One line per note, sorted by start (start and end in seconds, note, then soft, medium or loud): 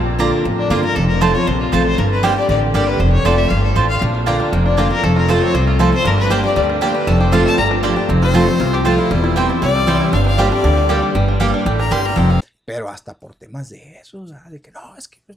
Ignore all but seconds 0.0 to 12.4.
0.00 0.30 A#1 loud
0.00 0.43 A#2 medium
0.19 0.43 D3 medium
0.19 0.29 A#3 medium
0.19 0.44 A#3 medium
0.19 0.44 D4 loud
0.19 0.29 F4 medium
0.19 0.44 F4 loud
0.19 0.29 D5 medium
0.19 0.29 A#5 loud
0.45 0.67 A1 medium
0.45 0.94 F2 medium
0.58 0.72 D4 loud
0.70 0.92 G1 loud
0.70 0.83 D3 medium
0.70 0.80 A#3 medium
0.70 0.83 A#3 loud
0.70 0.84 D4 medium
0.70 0.80 F4 medium
0.70 0.82 F4 medium
0.70 0.82 F4 loud
0.70 0.80 D5 medium
0.70 0.80 A#5 medium
0.83 0.96 D4 soft
0.83 0.95 F4 medium
0.83 0.97 A#4 loud
0.95 1.32 F1 loud
0.95 1.45 F2 medium
0.95 1.08 A4 medium
1.08 1.23 A#4 medium
1.21 1.34 F3 medium
1.21 1.34 A3 loud
1.21 1.31 C4 loud
1.21 1.35 C4 medium
1.21 1.31 F4 loud
1.21 1.33 F4 medium
1.21 1.31 C5 loud
1.21 1.35 C5 medium
1.21 1.31 A5 loud
1.34 1.48 C4 medium
1.34 1.47 F4 medium
1.34 1.48 C#5 loud
1.47 1.69 A#1 loud
1.47 1.96 C3 medium
1.47 1.60 C5 medium
1.60 1.74 F4 medium
1.72 1.94 A1 medium
1.72 1.97 F3 medium
1.72 1.97 A3 medium
1.72 1.82 C4 medium
1.72 1.98 C4 medium
1.72 1.82 F4 medium
1.72 1.98 F4 medium
1.72 1.85 A4 medium
1.72 1.82 C5 loud
1.72 1.82 A5 loud
1.85 2.00 C5 loud
1.98 2.34 G1 loud
1.98 2.47 G2 medium
1.98 2.11 A#4 medium
2.11 2.25 B4 loud
2.23 2.36 G3 loud
2.23 2.32 A#3 medium
2.23 2.36 A#3 loud
2.23 2.36 D4 loud
2.23 2.33 G4 loud
2.23 2.35 G4 loud
2.23 2.36 C5 medium
2.23 2.33 D5 medium
2.23 2.33 G5 loud
2.36 2.49 D4 soft
2.36 2.48 G4 medium
2.36 2.48 D5 loud
2.49 2.71 A1 loud
2.49 2.97 D3 medium
2.49 2.57 D5 medium
2.74 2.96 G1 medium
2.74 2.99 G3 medium
2.74 2.83 A#3 medium
2.74 2.99 A#3 medium
2.74 2.99 D4 medium
2.74 2.84 G4 medium
2.74 3.00 G4 medium
2.74 2.84 D5 medium
2.74 2.89 D5 medium
2.74 2.84 G5 medium
2.87 3.01 B4 loud
3.00 3.18 F1 loud
3.00 3.48 F2 medium
3.00 3.12 C5 medium
3.12 3.26 C#5 loud
3.25 3.47 F1 medium
3.25 3.49 F3 medium
3.25 3.50 A3 loud
3.25 3.34 C4 loud
3.25 3.50 C4 loud
3.25 3.35 F4 loud
3.25 3.50 F4 loud
3.25 3.35 C5 loud
3.25 3.40 D5 medium
3.25 3.35 A5 medium
3.38 3.51 E5 loud
3.50 3.72 G1 medium
3.50 3.75 G2 medium
3.50 3.63 F5 medium
3.64 3.78 A4 medium
3.76 3.98 A1 medium
3.76 4.00 A2 medium
3.76 3.85 C4 medium
3.76 3.85 F4 medium
3.76 3.88 C5 medium
3.76 3.86 C5 loud
3.76 3.86 A5 medium
3.88 4.00 F5 loud
4.02 4.38 A#1 loud
4.02 4.50 A#2 medium
4.02 4.14 D4 medium
4.15 4.39 D4 soft
4.26 4.51 D3 medium
4.26 4.36 A#3 medium
4.26 4.52 A#3 medium
4.26 4.52 D4 loud
4.26 4.36 F4 loud
4.26 4.52 F4 medium
4.26 4.63 G4 medium
4.26 4.36 D5 medium
4.26 4.36 A#5 medium
4.40 4.65 D4 medium
4.53 4.89 F1 medium
4.53 5.01 F2 medium
4.53 4.89 A#3 medium
4.66 4.80 D4 medium
4.66 5.01 D4 medium
4.77 4.90 D3 medium
4.77 4.87 A#3 medium
4.77 4.91 A#3 medium
4.77 4.91 D4 medium
4.77 4.87 F4 medium
4.77 4.90 F4 medium
4.77 4.89 F4 medium
4.77 5.04 G4 medium
4.77 4.87 D5 medium
4.77 4.87 A#5 medium
4.90 5.03 A#3 medium
4.90 5.04 D4 soft
4.90 5.03 F4 medium
4.90 5.05 A#4 loud
5.03 5.40 F1 loud
5.03 5.52 F2 medium
5.03 5.28 A3 medium
5.03 5.16 A4 medium
5.16 5.52 F4 medium
5.16 5.31 A#4 medium
5.28 5.53 F3 medium
5.28 5.53 A3 medium
5.28 5.54 A3 loud
5.28 5.38 C4 medium
5.28 5.54 C4 loud
5.28 5.38 F4 medium
5.28 5.54 F4 loud
5.28 5.38 C5 medium
5.28 5.44 C5 medium
5.28 5.38 A5 medium
5.42 5.77 C4 medium
5.42 5.56 C#5 loud
5.54 5.91 C2 loud
5.54 6.03 C3 medium
5.54 5.78 A3 medium
5.54 5.67 C5 medium
5.67 6.03 F4 medium
5.67 5.81 F4 medium
5.79 5.92 F3 medium
5.79 6.05 A3 medium
5.79 5.92 A3 medium
5.79 5.89 C4 medium
5.79 5.93 C4 medium
5.79 5.89 F4 medium
5.79 5.91 F4 medium
5.79 5.93 A4 medium
5.79 5.89 C5 medium
5.79 5.89 A5 loud
5.92 6.05 C4 medium
5.92 6.06 C4 soft
5.92 6.05 F4 medium
5.92 6.08 C5 loud
6.05 6.41 G1 loud
6.05 6.54 G2 loud
6.05 6.17 D4 medium
6.05 6.19 A#4 loud
6.18 6.43 D4 medium
6.18 6.33 B4 medium
6.30 6.43 G3 medium
6.30 6.40 A#3 medium
6.30 6.43 A#3 loud
6.30 6.44 D4 loud
6.30 6.67 G4 medium
6.30 6.40 G4 loud
6.30 6.42 G4 loud
6.30 6.43 C5 medium
6.30 6.40 D5 loud
6.30 6.40 G5 loud
6.43 6.68 D4 medium
6.43 6.57 D4 medium
6.43 6.56 G4 medium
6.43 6.55 D5 loud
6.56 6.93 D2 medium
6.56 7.05 D3 medium
6.56 6.92 G3 medium
6.56 6.64 D5 medium
6.69 7.05 D4 medium
6.81 6.94 G3 medium
6.81 6.91 A#3 medium
6.81 6.94 A#3 medium
6.81 6.95 D4 medium
6.81 6.91 G4 medium
6.81 7.07 G4 medium
6.81 6.93 G4 medium
6.81 6.91 D5 medium
6.81 6.96 D5 medium
6.81 6.91 G5 loud
6.94 7.07 G3 medium
6.94 7.08 D4 soft
6.94 7.07 G4 medium
6.94 7.09 B4 medium
7.07 7.43 F1 medium
7.07 7.56 F2 loud
7.07 7.43 A3 medium
7.07 7.19 A5 medium
7.19 7.56 G4 medium
7.19 7.33 C5 medium
7.32 7.57 F3 medium
7.32 7.57 A3 loud
7.32 7.42 C4 medium
7.32 7.57 C4 medium
7.32 7.42 F4 medium
7.32 7.58 F4 medium
7.32 7.58 F4 loud
7.32 7.42 C5 loud
7.32 7.45 F5 medium
7.32 7.42 A5 loud
7.45 7.58 A3 medium
7.45 7.57 A5 loud
7.58 7.94 G1 medium
7.58 8.07 G2 medium
7.58 7.94 G3 medium
7.58 7.66 A#5 medium
7.71 7.96 D4 medium
7.83 7.96 F3 medium
7.83 7.92 A#3 medium
7.83 7.96 A#3 medium
7.83 7.97 D4 medium
7.83 7.93 F4 loud
7.83 8.09 G4 medium
7.83 7.95 G4 medium
7.83 7.93 D5 loud
7.83 7.93 G5 medium
7.96 8.09 D4 medium
7.96 8.09 D4 soft
7.96 8.08 G4 medium
8.09 8.45 F1 loud
8.09 8.58 F2 medium
8.09 8.45 C4 medium
8.22 8.58 F4 medium
8.22 8.75 C5 loud
8.34 8.47 F3 medium
8.34 8.47 A3 medium
8.34 8.71 A3 medium
8.34 8.43 C4 medium
8.34 8.47 C4 loud
8.34 8.44 F4 medium
8.34 8.46 F4 loud
8.34 8.44 C5 medium
8.34 8.44 A5 loud
8.47 8.83 C4 medium
8.47 8.60 C4 soft
8.47 8.59 F4 medium
8.60 8.96 C2 medium
8.60 9.08 C3 medium
8.60 8.96 F4 medium
8.73 9.09 G4 medium
8.73 8.85 G4 medium
8.85 9.09 F3 medium
8.85 9.10 A3 medium
8.85 8.94 C4 medium
8.85 9.10 C4 medium
8.85 9.11 C4 medium
8.85 8.95 F4 medium
8.85 9.01 F4 loud
8.85 9.10 F4 loud
8.85 8.95 C5 medium
8.85 8.95 A5 loud
8.98 9.48 E4 medium
8.98 9.11 F4 soft
9.11 9.47 E1 medium
9.11 9.59 E2 medium
9.11 9.75 G3 medium
9.24 9.59 E4 medium
9.36 9.49 E3 medium
9.36 9.49 G3 medium
9.36 9.45 C4 loud
9.36 9.49 C4 loud
9.36 9.46 E4 medium
9.36 9.48 E4 medium
9.36 10.76 G4 medium
9.36 9.46 C5 medium
9.36 9.46 G5 medium
9.49 9.85 C4 medium
9.49 9.62 C4 medium
9.49 9.61 E4 medium
9.62 9.98 C2 medium
9.62 10.10 C3 medium
9.62 9.98 E4 medium
9.62 10.12 D5 loud
9.75 10.38 G3 medium
9.87 10.11 E3 medium
9.87 10.12 G3 loud
9.87 9.96 C4 medium
9.87 10.13 C4 medium
9.87 10.12 C4 medium
9.87 9.97 E4 medium
9.87 10.12 E4 medium
9.87 9.97 C5 medium
9.87 9.97 G5 loud
10.01 10.13 E4 medium
10.13 10.49 G1 medium
10.13 10.61 G2 medium
10.13 10.25 D4 medium
10.13 10.25 F5 medium
10.26 10.51 D4 medium
10.26 10.41 F5 medium
10.38 10.51 G3 medium
10.38 10.74 G3 medium
10.38 10.47 A#3 medium
10.38 10.51 A#3 medium
10.38 10.51 D4 loud
10.38 10.48 G4 loud
10.38 10.50 G4 loud
10.38 10.51 C5 medium
10.38 10.48 D5 medium
10.38 10.48 G5 loud
10.51 10.87 D4 medium
10.51 10.64 D4 soft
10.51 10.63 G4 medium
10.51 11.01 D5 loud
10.64 11.00 D2 medium
10.64 11.12 D3 medium
10.64 11.00 D3 medium
10.77 11.01 G3 medium
10.89 11.13 G3 medium
10.89 10.98 A#3 medium
10.89 11.14 A#3 medium
10.89 11.14 D4 medium
10.89 10.98 G4 medium
10.89 11.26 G4 medium
10.89 11.14 G4 medium
10.89 10.99 D5 medium
10.89 10.99 G5 medium
11.03 11.14 G3 soft
11.15 11.51 G1 medium
11.15 11.63 G2 loud
11.15 11.40 G3 medium
11.28 11.53 D4 soft
11.40 11.64 G3 loud
11.40 11.77 G3 medium
11.40 11.49 A#3 medium
11.40 11.65 A#3 medium
11.40 11.65 D4 loud
11.40 11.49 G4 medium
11.40 11.65 G4 loud
11.40 11.50 D5 loud
11.40 11.50 G5 medium
11.54 11.78 D4 medium
11.66 11.87 A1 medium
11.66 11.90 A2 medium
11.66 12.02 G4 medium
11.79 12.04 D4 medium
11.79 11.93 A#5 loud
11.91 12.13 G1 medium
11.91 12.15 G2 medium
11.91 12.17 G3 medium
11.91 12.00 A#3 medium
11.91 12.01 G4 medium
11.91 12.01 D5 medium
11.91 12.01 G5 medium
11.91 12.07 C6 medium
12.05 12.17 D4 soft
12.05 12.19 A#5 loud
12.16 12.41 F1 medium
12.16 12.41 F2 medium
12.16 12.41 C4 medium
12.16 12.33 G5 medium
12.30 12.41 F4 medium
12.30 12.41 F5 medium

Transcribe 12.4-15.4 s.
Pero hasta por temas de eso, de que no, es que